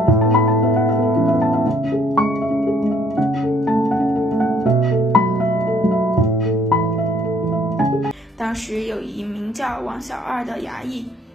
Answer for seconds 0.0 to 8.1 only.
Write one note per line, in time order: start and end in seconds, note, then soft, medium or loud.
0.00 0.10 A4 medium
0.00 0.08 E5 medium
0.00 0.10 A5 medium
0.08 1.61 A2 medium
0.08 0.29 E5 medium
0.21 0.42 A5 medium
0.25 0.53 B3 soft
0.34 0.47 B5 medium
0.47 0.68 A5 medium
0.63 0.90 B3 medium
0.63 0.83 E5 medium
0.76 0.88 F#5 soft
0.89 1.09 E5 medium
0.98 1.25 B3 soft
0.98 1.22 A4 soft
1.16 1.35 E3 medium
1.16 1.32 C#4 soft
1.28 1.48 E5 medium
1.33 1.59 B3 soft
1.42 1.61 A5 medium
1.54 1.65 E5 medium
1.66 3.13 C#3 soft
1.66 2.07 E5 soft
1.83 2.10 C#4 soft
1.92 2.32 G#4 soft
2.17 2.44 G#3 soft
2.17 2.57 C#6 medium
2.41 2.82 E5 soft
2.50 2.77 C#4 soft
2.67 3.07 G#4 soft
2.83 3.10 G#3 soft
2.91 3.16 E5 soft
3.17 4.60 C#3 medium
3.17 3.56 F#5 soft
3.34 3.60 C#4 soft
3.43 3.82 A4 soft
3.67 3.93 A3 soft
3.67 4.06 A5 medium
3.91 4.30 F#5 soft
4.00 4.25 C#4 soft
4.15 4.54 A4 medium
4.31 4.58 A3 soft
4.40 4.64 F#5 medium
4.65 6.14 B2 medium
4.65 5.05 E5 medium
4.91 5.30 A4 medium
5.15 5.42 F#3 medium
5.15 5.55 B5 medium
5.40 5.81 E5 medium
5.67 6.08 A4 soft
5.83 6.11 F#3 soft
5.91 6.16 E5 soft
6.17 7.75 A2 soft
6.17 6.61 E5 soft
6.45 6.88 A4 soft
6.71 7.00 E3 soft
6.71 7.15 B5 medium
6.98 7.42 E5 soft
7.24 7.68 A4 soft
7.42 7.72 E3 soft
7.52 7.79 E5 soft
7.79 8.11 C#3 medium
7.79 8.00 G#5 medium
7.92 8.11 G#4 soft
8.04 8.11 G#5 soft